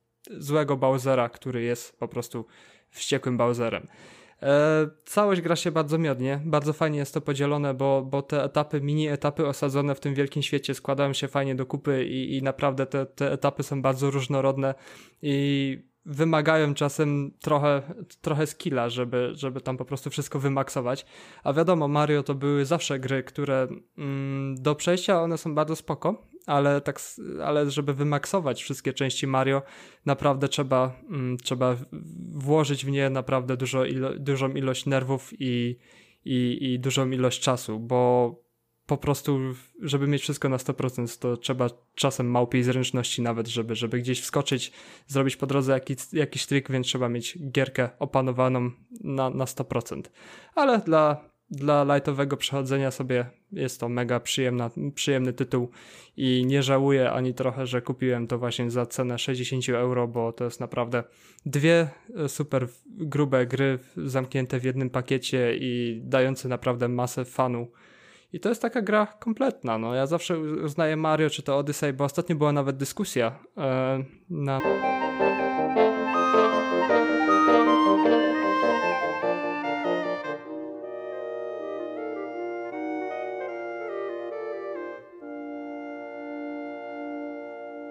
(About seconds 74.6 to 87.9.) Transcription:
<<
  \new Staff \with { instrumentName = "Flute" } { \time 3/4 \key bes \major \tempo 4 = 156 a''8 g''8 bes''8 a''8 g''8. g''16 | f''8. a''16 ees'''8. d'''16 c'''8. bes''16 | ees''8. g''16 ees'''8. d'''16 c'''8. bes''16 | d''8. ees''16 c'''8. bes''16 a''16 g''16 f''16 a''16 |
a''4 bes''4. r8 | r2. | r2. | r2. |
r2. | r2. | r2. | }
  \new Staff \with { instrumentName = "Oboe" } { \time 3/4 \key bes \major c''2. | c''2. | bes'2~ bes'8 r8 | c''2. |
d''4 f''8 ees''8 d''8 c''8 | r4 ees''2~ | ees''4 f''2 | ges''2 f''4 |
ees''4 d''4 c''8 r8 | f''2.~ | f''2. | }
  \new Staff \with { instrumentName = "Clarinet" } { \time 3/4 \key bes \major c'2.~ | c'2. | ees'2.~ | ees'2~ ees'8 r8 |
d'2~ d'8 r8 | ees'8. ges'16 d''8. c''16 bes'8. a'16 | g'8 f'8 a'8 g'8 f'8. f'16 | ees'8. ges'16 ees''8. c''16 bes'8. a'16 |
g'8 f'8 a'8 g'8 f'8. f'16 | d'2.~ | d'2. | }
  \new Staff \with { instrumentName = "French horn" } { \clef bass \time 3/4 \key bes \major g8 g8 ees8 g8 g8 ees8 | a8 a8 f8 a8 a8 f8 | bes8 bes8 g8 bes8 bes8 g8 | bes8 bes8 g8 bes8 f8 ees8 |
f8 f8 d8 f8 f8 d8 | ges'2. | ees'2 f'4 | ges'4 ges'4 f'4~ |
f'2 ees'8 r8 | d'2.~ | d'2. | }
  \new Staff \with { instrumentName = "Bassoon" } { \clef bass \time 3/4 \key bes \major ees,8 ees,8 ees,8 ees,8 ees,8 ees,8 | f,8 f,8 f,8 f,8 f,8 f,8 | g,8 g,8 g,8 g,8 g,8 g,8 | g,8 g,8 g,8 g,8 f,8 f,8 |
bes,8 bes,8 bes,8 bes,8 bes,8 bes,8 | bes,2.~ | bes,2. | bes,2.~ |
bes,2~ bes,8 r8 | bes,2.~ | bes,2. | }
>>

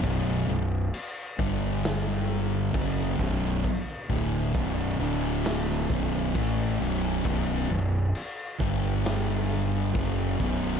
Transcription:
<<
  \new Staff \with { instrumentName = "Distorted electric guitar" } { \clef bass \time 4/4 \key b \minor \tempo 4 = 67 <b,, fis, b,>8 <b,, fis,>8 r8 <g, d g>4. <fis, cis fis>8 <b,, fis, b,>8 | r8 <d, a, d>8 <b,, fis, b,>8 <d, a, d>4 <b,, fis, b,>8 <a, e a>8 <b,, fis, b,>8 | <b,, fis, b,>8 <b,, fis,>8 r8 <g, d g>4. <fis, cis fis>8 <b,, fis, b,>8 | }
  \new Staff \with { instrumentName = "Distorted electric guitar" } { \clef bass \time 4/4 \key b \minor <b,, fis, b,>8 <b,, fis,>8 r8 <g, d g>4. <fis, cis fis>8 <b,, fis, b,>8 | r8 <d, a, d>8 <b,, fis, b,>8 <d, a, d>4 <b,, fis, b,>8 <a, e a>8 <b,, fis, b,>8 | <b,, fis, b,>8 <b,, fis,>8 r8 <g, d g>4. <fis, cis fis>8 <b,, fis, b,>8 | }
  \new Staff \with { instrumentName = "Fingered electric bass" } { \clef bass \time 4/4 \key b \minor b,,,8 b,,,8 r8 g,,4. fis,,8 b,,,8 | r8 d,,8 b,,,8 d,,4 b,,,8 a,,8 b,,,8 | b,,,8 b,,,8 r8 g,,4. fis,,8 b,,,8 | }
  \new DrumStaff \with { instrumentName = "Drums" } \drummode { \time 4/4 <cymc bd>4 cymc8 bd8 <cymc sn>4 <cymc bd>8 <bd sn>8 | <cymc bd>8 bd8 <cymc bd>4 <cymc sn>8 bd8 <cymc bd>8 sn8 | <cymc bd>4 cymc8 bd8 <cymc sn>4 <cymc bd>8 bd8 | }
>>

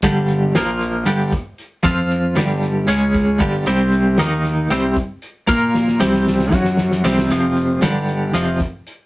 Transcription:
<<
  \new Staff \with { instrumentName = "Clean electric guitar" } { \clef bass \time 7/8 \key c \major \tempo 4 = 116 <g, d g>4 <bes, f bes>4 <g, d g>8 r4 | <f c' f'>4 <g, d g>4 <cis gis cis'>4 <g, d g>8 | <c g c'>4 <ees bes ees'>4 <c g c'>8 r4 | <bes f' bes'>4 <c g c'>4 <fis cis' fis'>4 <c g c'>8 |
<f, c f>4 <g, d g>4 <f, c f>8 r4 | }
  \new Staff \with { instrumentName = "Fingered electric bass" } { \clef bass \time 7/8 \key c \major g,,4 bes,,4 g,,8 r4 | f,4 g,,4 cis,4 g,,8 | c,4 ees,4 c,8 r4 | bes,4 c,4 fis,4 c,8 |
f,,4 g,,4 f,,8 r4 | }
  \new DrumStaff \with { instrumentName = "Drums" } \drummode { \time 7/8 <hh bd>8 hh8 <hh sn>8 hh8 hh8 <hh bd>8 hh8 | <hh bd>8 hh8 <hh sn>8 hh8 hh8 <hh bd>8 <hh bd>8 | hh8 hh8 <hh sn>8 <hh sn>8 hh8 <hh bd>8 hh8 | <hh bd>8 sn16 sn16 sn16 sn16 sn16 sn16 <bd sn>16 sn16 sn16 sn16 sn16 sn16 |
hh8 hh8 <hh sn>8 hh8 hh8 <hh bd>8 hh8 | }
>>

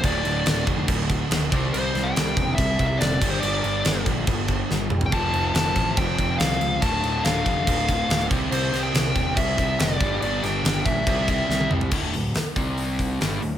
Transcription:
<<
  \new Staff \with { instrumentName = "Lead electric guitar" } { \time 4/4 \key c \mixolydian \tempo 4 = 141 d''4. r2 r8 | c''8. g''4~ g''16 e''8. e''16 d''8. c''16 | d''4. r4. \tuplet 3/2 { r4 r16 g''16 } | a''4 a''4 g''4 f''4 |
a''4 f''8 f''2 r8 | c''8. g''4~ g''16 e''8. e''16 d''4 | d''8 g''4 e''4 e''4 r8 | r1 | }
  \new Staff \with { instrumentName = "Overdriven electric guitar" } { \clef bass \time 4/4 \key c \mixolydian <d, a, d>2.~ <d, a, d>8 <c g c'>8~ | <c g c'>2.~ <c g c'>8 <g, d g>8~ | <g, d g>2.~ <g, d g>8 r8 | <f, c f>1 |
<d, a, d>2.~ <d, a, d>8 <c g c'>8~ | <c g c'>2.~ <c g c'>8 <g, d g>8~ | <g, d g>2 <c g c'>2 | <d, a, d>8 <d, a,>8 r8 <c g c'>4. <g, d g>8 <d, a,>8 | }
  \new Staff \with { instrumentName = "Picked electric bass" } { \clef bass \time 4/4 \key c \mixolydian d,,8 d,,8 d,,8 f,,8 d,,4 d,,8 c,8 | c,8 c,8 c,8 e,,8 c,8 c,8 f,,8 g,,8 | g,,8 g,,8 g,,8 bes,,8 g,,4 g,,8 e,,8 | f,,8 f,,8 f,,8 a,,8 f,,8 f,,8 c,8 cis,8 |
d,,8 d,,8 d,,8 f,,8 d,,4 d,,8 c,8 | c,8 c,8 c,8 e,,8 c,8 c,8 f,,8 g,,8 | g,,8 g,,8 g,,8 bes,,8 c,4 c,8 c,8 | d,,8 d,,8 r8 c,4. g,,8 d,,8 | }
  \new DrumStaff \with { instrumentName = "Drums" } \drummode { \time 4/4 <cymc bd>8 cymc8 <cymc sn>8 <cymc bd>8 <cymc bd>8 <cymc bd>8 <cymc sn>8 <cymc bd>8 | cymc8 <cymc sn>8 <cymc sn>8 <cymc bd>8 <cymc bd>8 <cymc bd>8 <cymc sn>8 <cymc bd>8 | cymc8 cymc8 <cymc sn>8 <cymc bd>8 <cymc bd>8 <cymc bd>8 sn8 toml16 tomfh16 | <cymc bd>8 cymc8 <cymc sn>8 <cymc bd>8 <cymc bd>8 <cymc bd>8 <cymc sn>8 cymc8 |
<cymc bd>8 cymc8 <cymc sn>8 <cymc bd>8 <cymc bd>8 <cymc bd>8 <cymc sn>8 <cymc bd>8 | cymc8 <cymc sn>8 <cymc sn>8 <cymc bd>8 <cymc bd>8 <cymc bd>8 <cymc sn>8 <cymc bd>8 | cymc8 <cymc sn>8 <cymc sn>8 <cymc bd>8 <cymc bd>8 <cymc bd>8 sn16 tommh16 toml16 tomfh16 | <cymc bd>8 hho8 <hho sn>8 <hho bd>8 hho8 <hho bd>8 <hho sn>8 hho8 | }
>>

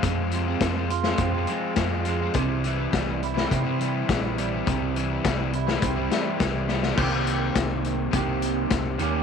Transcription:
<<
  \new Staff \with { instrumentName = "Overdriven electric guitar" } { \time 4/4 \key c \phrygian \tempo 4 = 104 <f aes c' f'>8 <f aes c' f'>16 <aes c' f'>16 <f aes c' f'>16 <aes c' f'>8 <aes c' f'>8 <aes c' f'>16 <f aes c' f'>8 <f aes c' f'>8 <f aes c' f'>16 <aes c' f'>16 | <c e g c' e'>8 <e g c' e'>16 <g c' e'>16 <c e g c' e'>16 <g c' e'>8 <g c' e'>8 <g c' e'>16 <e g c' e'>8 <c e g c' e'>8 <e g c' e'>16 <g c' e'>16 | <c e g c' e'>8 <e g c' e'>16 <g c' e'>16 <c e g c' e'>16 <g c' e'>8 <g c' e'>8 <g c' e'>16 <e g c' e'>8 <c e g c' e'>8 <e g c' e'>16 <g c' e'>16 | <c ees g c' g'>2 <c ees g c' g'>4. <ees bes des' g'>8 | }
  \new Staff \with { instrumentName = "Clean electric guitar" } { \clef bass \time 4/4 \key c \phrygian <f, f aes c'>8 c8 aes8 f'8 c'8 aes8 f8 aes8 | c8 e8 g8 e'8 c'8 g8 e8 g8 | c8 e8 g8 e'8 c'8 g8 e8 g8 | <c ees bes c' g'>2 <c ees bes c' g'>4. <ees bes des' g'>8 | }
  \new Staff \with { instrumentName = "Picked electric bass" } { \clef bass \time 4/4 \key c \phrygian f,4 f,4 f,8 r8 f,4 | c,4 c,4 c4 bes,,4 | c,4 c,4 c,8 r8 c,4 | c,4 c,4 c,4 c,8 ees,8 | }
  \new DrumStaff \with { instrumentName = "Drums" } \drummode { \time 4/4 <hh bd>8 hh8 <hh bd sn>8 hh16 sn16 <hh bd>8 hh8 <hh bd sn>8 hh8 | <hh bd>8 hh8 <hh bd sn>8 hh16 sn16 <hh bd>8 hh8 <hh bd sn>8 hh8 | <hh bd>8 hh8 <hh bd sn>8 hh16 sn16 <hh bd>8 <hh sn>8 <hh bd sn>8 sn16 sn16 | <cymc bd>8 hh8 <hh bd sn>8 hh8 <hh bd>8 hh8 <hh bd sn>8 hh8 | }
>>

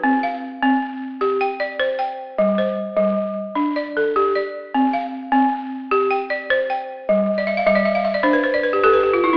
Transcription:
\new Staff \with { instrumentName = "Balafon" } { \time 12/8 \key c \major \tempo 4. = 102 << { b'8 f''4. r4. g''8 d''4 g''4~ | g''8 c''4. r4. d''8 a'4 d''4~ | d''8 f''4. r4. g''8 d''4 g''4~ | g''8 r16 d''16 e''16 f''16 e''16 d''16 e''16 f''16 e''16 d''16 c''16 b'16 c''16 d''16 b'16 g'16 a'16 b'16 g'16 f'16 e'16 d'16 | } \\ { c'4 r8 c'4 r8 g'4 r8 c''4 r8 | g4 r8 g4 r8 d'4 r8 g'4 r8 | c'4 r8 c'4 r8 g'4 r8 c''4 r8 | g4 r8 g4 r8 d'4 r8 g'4 r8 | } >> }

